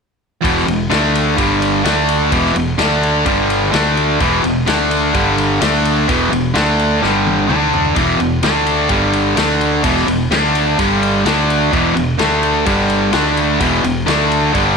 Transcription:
0.42 E1 E2 B2 E3, kick, ride
0.57 snare
0.67 E1 E2 B2, ride
0.90 D2 D3 A3 D4, snare, ride
1.15 ride
1.36 G1 G2 D3 G3, kick, ride
1.62 ride
1.83 D2 D3 A3 D4, snare, ride
2.09 ride
2.31 E1 E2 B2 E3, kick, ride
2.46 snare
2.54 E1 E2 B2, ride
2.78 D2 D3 A3 D4, snare, ride
3.03 ride
3.25 G1 G2 D3 G3, kick, ride
3.50 ride
3.72 D2 D3 A3 D4, snare, ride
3.97 ride
4.20 E1 E2 B2 E3, kick, ride
4.44 E1 E2 B2, ride
4.66 D2 D3 A3 D4, snare, ride
4.91 ride
5.14 G1 G2 D3 G3, kick, ride
5.38 ride
5.60 D2 D3 A3 D4, snare, ride
5.85 ride
6.08 E1 E2 B2 E3, kick, ride
6.31 E1 E2 B2, ride
6.54 D2 D3 A3 D4, snare, ride
6.79 ride
7.02 G1 G2 D3 G3, snare
7.26 high tom
7.39 high tom
7.49 D2 D3 A3 D4, mid tom
7.73 floor tom
7.85 floor tom
7.95 E1 E2 B2 E3, kick, ride
8.19 E1 E2 B2, ride
8.43 D2 D3 A3 D4, snare, ride
8.66 ride
8.89 G1 G2 D3 G3, kick, ride
9.13 ride
9.36 D2 D3 A3 D4, snare, ride
9.61 ride
9.84 E1 E2 B2 E3, kick, ride
9.97 snare
10.07 E1 E2 B2, ride
10.31 D2 D3 A3 D4, snare, ride
10.55 ride
10.79 G1 G2 D3 G3, kick, ride
11.03 ride
11.25 D2 D3 A3 D4, snare, ride
11.50 ride
11.72 E1 E2 B2 E3, kick, ride
11.95 E1 E2 B2, ride
12.19 D2 D3 A3 D4, snare, ride
12.43 ride
12.66 G1 G2 D3 G3, kick, ride
12.90 ride
13.12 D2 D3 A3 D4, snare, ride
13.37 ride
13.59 E1 E2 B2 E3, kick, ride
13.84 E1 E2 B2, ride
14.06 D2 D3 A3 D4, snare, ride
14.31 ride
14.53 G1 G2 D3 G3, kick, ride

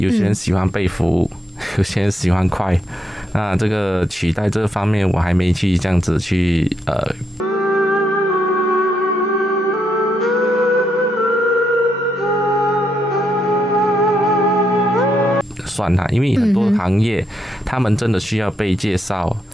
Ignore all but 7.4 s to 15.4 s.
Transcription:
Already playing: E3 G3 A3 D4 F#4
7.47 G4
8.30 F#4
9.25 G4
9.73 A4
10.20 A#4
10.31 B4
11.15 C#3 A#4
11.87 F#3
12.18 G#4
12.66 E4
13.10 G4
13.19 B2 G#4
14.64 G#4
15.04 C#5

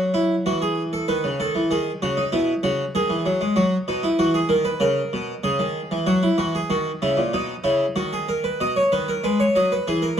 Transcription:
Already playing: F#3
0.14 E4
0.46 E3 F#4
0.62 G#4
0.93 A4
1.08 D#3 B4
1.24 C#3
1.40 D#3 A4
1.55 E3
1.71 D#3 G#4
2.02 C#3 F#4
2.17 D#4
2.32 B2 E4
2.63 C#3 F#4
2.95 D#3 G#4
3.10 E3
3.26 F#3
3.41 G#3
3.56 F#3 F#4
3.88 B2 D#4
4.03 E4
4.19 E3 F#4
4.34 G#4
4.49 D#3 A#4
4.65 B4
4.80 C#3 A#4
5.13 B2
5.44 C#3 G#4
5.59 D#3
5.91 E3
6.06 F#3 F#4
6.23 E4
6.38 E3 F#4
6.55 G#4
6.70 D#3 F#4
7.02 C#3 E4
7.17 A#2
7.34 B2 D#4
7.64 C#3 E4
7.96 D#3 F#4
8.13 G#4
8.28 A#4
8.44 B4
8.61 B2 D#5
8.76 C#5
8.92 D#3 B4
9.08 A#4
9.24 G#3 B4
9.40 C#5
9.55 F#3 D#5
9.72 B4
9.87 E3 G#4
10.02 A#4

